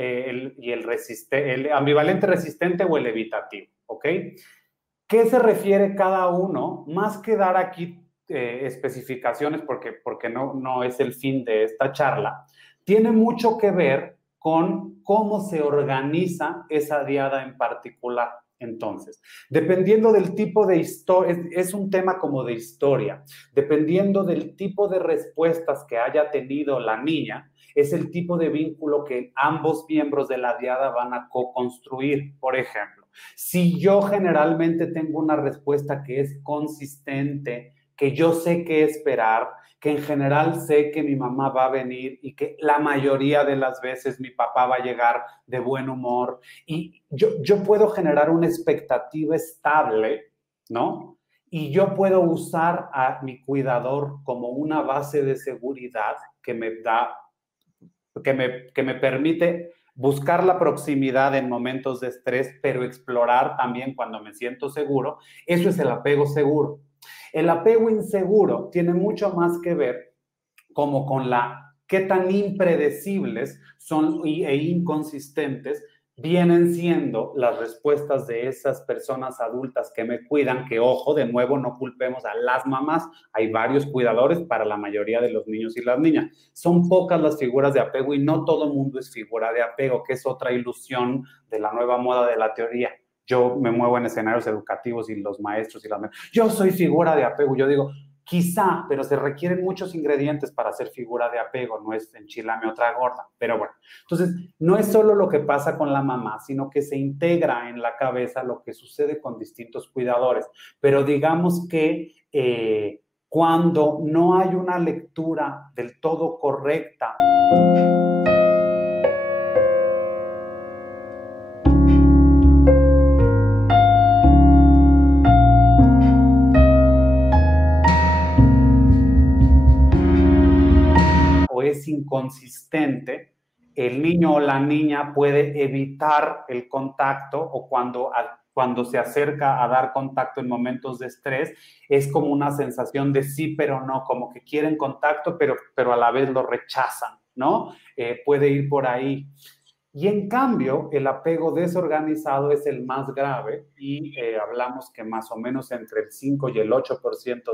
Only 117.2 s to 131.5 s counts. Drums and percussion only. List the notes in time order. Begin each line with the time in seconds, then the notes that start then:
127.86 snare
128.37 high tom
128.89 mid tom
129.15 mid tom
129.41 floor tom
129.66 floor tom
129.92 kick, floor tom, crash
130.70 floor tom
130.97 snare